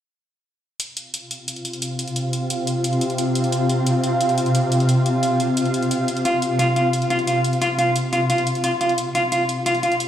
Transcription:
0.80 10.07 C3 medium
0.80 10.07 C4 medium
0.80 10.07 F4 medium
0.80 10.07 F5 medium
0.80 closed hi-hat medium
0.97 closed hi-hat medium
1.14 closed hi-hat medium
1.31 closed hi-hat medium
1.48 closed hi-hat medium
1.56 closed hi-hat soft
1.65 closed hi-hat medium
1.73 closed hi-hat soft
1.82 closed hi-hat medium
1.99 closed hi-hat medium
2.08 closed hi-hat soft
2.16 closed hi-hat medium
2.33 closed hi-hat medium
2.50 closed hi-hat medium
2.67 closed hi-hat medium
2.84 closed hi-hat medium
2.93 closed hi-hat soft
3.01 closed hi-hat medium
3.10 closed hi-hat soft
3.18 closed hi-hat medium
3.35 closed hi-hat medium
3.44 closed hi-hat soft
3.52 closed hi-hat medium
3.69 closed hi-hat medium
3.87 closed hi-hat medium
4.04 closed hi-hat medium
4.21 closed hi-hat medium
4.29 closed hi-hat soft
4.38 closed hi-hat medium
4.46 closed hi-hat soft
4.55 closed hi-hat medium
4.72 closed hi-hat medium
4.80 closed hi-hat soft
4.89 closed hi-hat medium
5.06 closed hi-hat medium
5.23 closed hi-hat medium
5.40 closed hi-hat medium
5.57 closed hi-hat medium
5.66 closed hi-hat soft
5.74 closed hi-hat medium
5.83 closed hi-hat soft
5.91 closed hi-hat medium
6.08 closed hi-hat medium
6.17 closed hi-hat soft
6.25 6.36 F4 medium
6.25 closed hi-hat medium
6.42 closed hi-hat medium
6.59 6.66 F4 loud
6.59 closed hi-hat medium
6.76 6.87 F4 medium
6.76 closed hi-hat medium
6.93 closed hi-hat medium
7.02 closed hi-hat soft
7.10 7.17 F4 medium
7.10 closed hi-hat medium
7.19 closed hi-hat soft
7.27 7.38 F4 medium
7.27 closed hi-hat medium
7.44 closed hi-hat medium
7.53 closed hi-hat soft
7.62 7.68 F4 medium
7.62 closed hi-hat medium
7.79 7.89 F4 medium
7.79 closed hi-hat medium
7.96 closed hi-hat medium
8.13 8.19 F4 medium
8.13 closed hi-hat medium
8.30 8.41 F4 medium
8.30 closed hi-hat medium
8.38 closed hi-hat soft
8.47 closed hi-hat medium
8.55 closed hi-hat soft
8.64 8.70 F4 loud
8.64 closed hi-hat medium
8.81 8.92 F4 medium
8.81 closed hi-hat medium
8.89 closed hi-hat soft
8.98 closed hi-hat medium
9.15 9.21 F4 loud
9.15 closed hi-hat medium
9.32 9.43 F4 medium
9.32 closed hi-hat medium
9.49 closed hi-hat medium
9.66 9.73 F4 loud
9.66 closed hi-hat medium
9.75 closed hi-hat soft
9.83 9.94 F4 medium
9.83 closed hi-hat medium
9.92 closed hi-hat soft
10.00 closed hi-hat medium

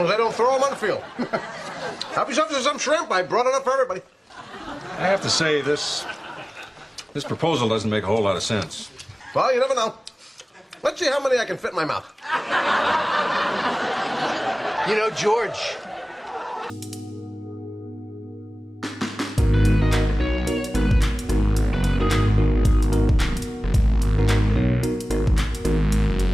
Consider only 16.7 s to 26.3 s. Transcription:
16.70 19.36 G#2 medium
16.70 17.16 G#3 medium
16.70 17.16 B3 medium
16.70 17.20 B3 medium
16.70 19.36 B3 medium
16.70 19.36 D#4 medium
16.70 19.36 F#4 medium
16.70 17.18 G#4 medium
16.70 17.20 G#4 medium
16.70 17.16 A#4 medium
16.70 17.20 A#4 medium
16.70 19.36 A#4 medium
16.70 17.20 F#5 medium
16.82 closed hi-hat medium
16.93 closed hi-hat medium
18.83 snare medium
19.02 snare medium
19.20 snare medium
19.37 19.79 G#1 loud
19.37 26.34 B3 medium
19.37 19.75 B3 loud
19.37 19.75 D#4 medium
19.37 26.34 F#4 medium
19.37 19.75 F#4 medium
19.37 26.34 A#4 medium
19.37 19.75 A#4 loud
19.37 kick loud
19.37 closed hi-hat medium
19.54 19.78 B4 medium
19.65 closed hi-hat medium
19.82 20.18 G#1 loud
19.82 19.88 B3 medium
19.82 19.88 D#4 medium
19.82 19.88 F#4 medium
19.82 19.88 A#4 loud
19.82 20.02 D#5 medium
19.92 20.02 B3 medium
19.92 20.02 D#4 medium
19.92 20.02 F#4 medium
19.92 20.02 A#4 loud
19.92 clap loud
19.92 closed hi-hat medium
20.10 cross-stick medium
20.20 20.45 B1 loud
20.20 20.36 B3 medium
20.20 20.36 D#4 medium
20.20 20.36 F#4 medium
20.20 20.36 C#5 medium
20.20 20.64 C#5 medium
20.47 20.57 B3 medium
20.47 20.57 D#4 medium
20.47 20.57 F#4 medium
20.47 20.57 A#4 loud
20.47 closed hi-hat medium
20.64 closed hi-hat medium
20.74 21.00 G#1 medium
20.74 20.84 B3 medium
20.74 20.84 D#4 medium
20.74 20.84 F#4 medium
20.74 20.84 A#4 loud
20.74 20.98 B4 loud
20.74 cross-stick medium
20.74 closed hi-hat medium
20.91 kick loud
21.02 clap loud
21.02 closed hi-hat medium
21.19 closed hi-hat medium
21.29 21.70 G#1 loud
21.29 21.39 B3 medium
21.29 21.39 D#4 medium
21.29 21.39 F#4 medium
21.29 21.39 A#4 medium
21.29 cross-stick medium
21.29 closed hi-hat medium
21.56 closed hi-hat medium
21.73 22.09 F#1 loud
21.73 21.80 B4 medium
21.84 21.94 B4 medium
21.84 closed hi-hat medium
22.00 22.06 B3 medium
22.00 22.06 D#4 medium
22.00 22.06 F#4 medium
22.00 22.07 G#4 medium
22.00 22.06 A#4 loud
22.10 22.52 G#1 loud
22.10 22.27 B3 medium
22.10 22.27 D#4 medium
22.10 22.27 F#4 medium
22.10 22.22 G#4 medium
22.10 22.27 A#4 medium
22.10 clap loud
22.10 closed hi-hat medium
22.28 cross-stick medium
22.38 22.90 B3 medium
22.38 22.90 D#4 medium
22.38 22.90 F#4 medium
22.38 22.90 A#4 medium
22.54 23.34 G#1 loud
22.65 kick loud
22.65 closed hi-hat medium
22.82 closed hi-hat medium
22.92 23.08 B3 loud
22.92 23.08 D#4 medium
22.92 23.08 F#4 medium
22.92 23.08 A#4 loud
22.92 closed hi-hat medium
23.09 kick loud
23.20 clap loud
23.20 closed hi-hat medium
23.37 closed hi-hat medium
23.42 closed hi-hat medium
23.63 23.72 F#1 loud
23.63 cross-stick soft
23.74 24.16 G#1 loud
23.74 kick loud
23.74 closed hi-hat medium
24.02 closed hi-hat medium
24.18 24.54 G#1 loud
24.18 24.25 B3 loud
24.18 24.25 D#4 medium
24.18 24.25 F#4 medium
24.18 24.25 A#4 loud
24.28 24.39 B3 loud
24.28 24.39 D#4 medium
24.28 24.39 F#4 medium
24.28 24.39 A#4 loud
24.28 clap loud
24.28 closed hi-hat medium
24.51 cross-stick medium
24.55 24.81 B1 loud
24.55 24.72 B3 medium
24.55 24.72 D#4 medium
24.55 24.72 F#4 medium
24.55 24.72 C#5 medium
24.83 24.93 B3 medium
24.83 24.93 D#4 medium
24.83 24.93 F#4 medium
24.83 24.93 A#4 loud
24.83 closed hi-hat medium
25.00 closed hi-hat medium
25.10 25.36 G#1 loud
25.10 25.21 B3 medium
25.10 25.21 D#4 medium
25.10 25.21 F#4 medium
25.10 25.21 A#4 loud
25.10 cross-stick medium
25.10 closed hi-hat medium
25.27 kick loud
25.38 clap loud
25.38 closed hi-hat medium
25.55 closed hi-hat medium
25.65 26.06 G#1 medium
25.65 25.75 B3 medium
25.65 25.75 D#4 medium
25.65 25.75 F#4 medium
25.65 25.75 A#4 medium
25.65 cross-stick medium
25.65 closed hi-hat medium
25.92 closed hi-hat medium
26.09 26.34 F#1 loud
26.20 closed hi-hat medium

